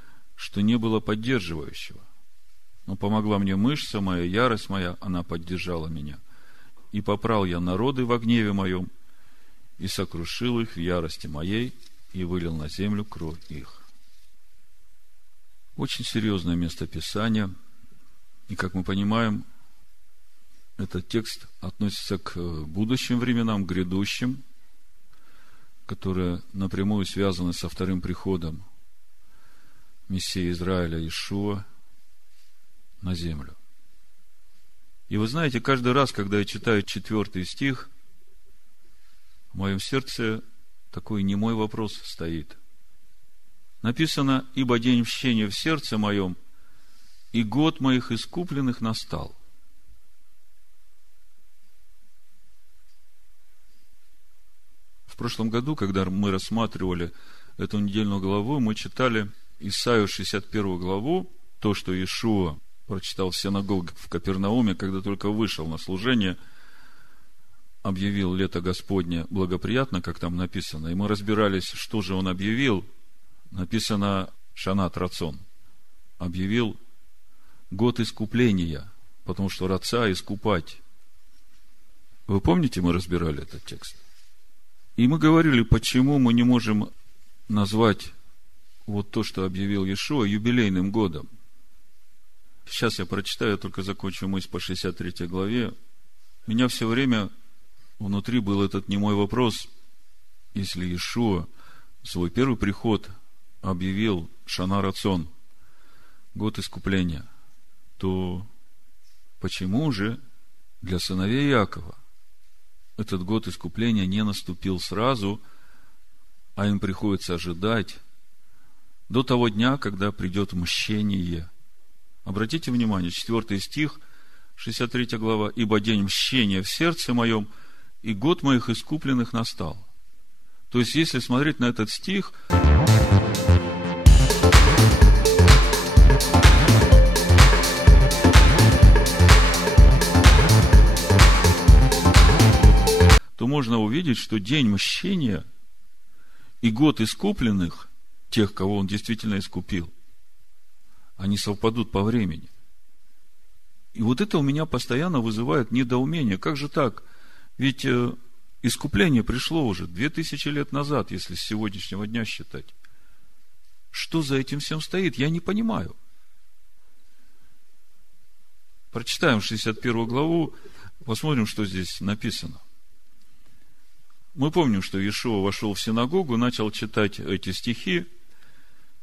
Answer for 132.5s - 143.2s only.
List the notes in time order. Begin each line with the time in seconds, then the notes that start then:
Already playing: F3 C4 A4 C5
132.53 F2 C4 D4 F4 A4
132.63 D2
132.77 F3
132.87 A2, open hi-hat
133.00 C2
133.11 G2
133.35 open hi-hat
133.48 F2
134.06 D2 F3 C4 A4 D5, kick, closed hi-hat, crash, tambourine
134.19 C3, tambourine
134.30 cross-stick, open hi-hat, tambourine
134.43 F2 C4 D4 F4 A4, closed hi-hat, tambourine
134.54 D2, kick, clap, closed hi-hat, tambourine
134.67 F3, cross-stick, tambourine
134.77 A2, snare, open hi-hat, tambourine
134.91 C2, closed hi-hat, tambourine
135.01 G2, kick, cross-stick, closed hi-hat, tambourine
135.15 tambourine
135.25 A4, open hi-hat, tambourine
135.38 F2, cross-stick, closed hi-hat, tambourine
135.49 C3, kick, clap, closed hi-hat, tambourine
135.63 tambourine
135.73 cross-stick, open hi-hat, tambourine
135.86 closed hi-hat, tambourine
135.97 D2, kick, closed hi-hat, tambourine
136.10 C3, cross-stick, tambourine
136.20 open hi-hat, tambourine
136.34 F2 C4 D4 F4 A4, snare, closed hi-hat, tambourine
136.44 D2, kick, cross-stick, clap, closed hi-hat, tambourine
136.57 F3, tambourine
136.68 A2, snare, open hi-hat, tambourine
136.81 C2, cross-stick, closed hi-hat, tambourine
136.92 G2 C5, kick, closed hi-hat, tambourine
137.05 tambourine
137.16 cross-stick, open hi-hat, tambourine
137.29 F2, closed hi-hat, tambourine
137.40 C3, kick, clap, open hi-hat, tambourine
137.53 cross-stick, tambourine
137.63 open hi-hat, tambourine
137.77 closed hi-hat, tambourine
137.87 D2, kick, cross-stick, closed hi-hat, tambourine
138.00 C3, tambourine
138.11 open hi-hat, tambourine
138.24 F2 C4 D4 F4 A4, cross-stick, snare, closed hi-hat, tambourine
138.35 D2, kick, clap, closed hi-hat, tambourine
138.48 F3, tambourine
138.59 A2, cross-stick, snare, open hi-hat, tambourine
138.72 C2, closed hi-hat, tambourine
138.82 G2, kick, closed hi-hat, tambourine
138.96 cross-stick, tambourine
139.06 open hi-hat, tambourine
139.19 F2, closed hi-hat, tambourine
139.30 C3, kick, cross-stick, clap, closed hi-hat, tambourine
139.44 tambourine
139.54 open hi-hat, tambourine
139.67 cross-stick, closed hi-hat, tambourine
139.78 D2, kick, closed hi-hat, tambourine
139.91 C3, tambourine
140.01 cross-stick, open hi-hat, tambourine
140.15 F2 C4 D4 F4 A4, closed hi-hat, tambourine
140.25 D2, kick, clap, closed hi-hat, tambourine
140.38 F3, cross-stick, tambourine
140.49 A2, open hi-hat, tambourine
140.62 C2, closed hi-hat, tambourine
140.73 G2, kick, cross-stick, closed hi-hat, tambourine
140.86 tambourine
140.97 open hi-hat, tambourine
141.10 G2, cross-stick, closed hi-hat, tambourine
141.20 D2, kick, clap, open hi-hat, tambourine
141.34 tambourine
141.44 F2, cross-stick, open hi-hat, tambourine
141.58 closed hi-hat, tambourine
141.68 D2 G5, kick, closed hi-hat, ride, tambourine
141.81 C3, tambourine
141.92 cross-stick, open hi-hat, tambourine
142.05 F2 C4 D4 F4 A4, closed hi-hat, tambourine
142.16 D2, kick, clap, closed hi-hat, ride, tambourine
142.29 F3, cross-stick, tambourine
142.39 A2, snare, open hi-hat, tambourine
142.53 C2, closed hi-hat, tambourine
142.63 G2, kick, cross-stick, closed hi-hat, ride, tambourine
142.77 tambourine
142.87 A4, open hi-hat, tambourine
143.00 F2, cross-stick, closed hi-hat, tambourine
143.11 C3, kick, clap, closed hi-hat, ride, tambourine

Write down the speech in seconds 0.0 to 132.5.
что не было поддерживающего. Но помогла мне мышца моя, ярость моя, она поддержала меня– и попрал я народы во гневе моем, и сокрушил их в ярости моей, и вылил на землю кровь их. Очень серьезное место Писания. И, как мы понимаем, этот текст относится к будущим временам, грядущим, которые напрямую связаны со вторым приходом Мессии Израиля Ишуа на землю. И вы знаете, каждый раз, когда я читаю четвертый стих, в моем сердце такой немой вопрос стоит. Написано, ибо день мщения в сердце моем, и год моих искупленных настал. В прошлом году, когда мы рассматривали эту недельную главу, мы читали Исаию 61 главу, то, что Иешуа прочитал в синагоге в Капернауме, когда только вышел на служение, объявил лето Господне благоприятно, как там написано, и мы разбирались, что же он объявил. Написано Шанат Рацон. Объявил год искупления, потому что Раца искупать. Вы помните, мы разбирали этот текст? И мы говорили, почему мы не можем назвать вот то, что объявил Иешуа, юбилейным годом. Сейчас я прочитаю, я только закончу мысль по 63 главе. У меня все время внутри был этот немой вопрос, если Иешуа свой первый приход объявил Шана Рацион, год искупления, то почему же для сыновей Якова этот год искупления не наступил сразу, а им приходится ожидать до того дня, когда придет мщение. Обратите внимание, 4 стих, 63 глава. «Ибо день мщения в сердце моем, и год моих искупленных настал». То есть, если смотреть на этот стих,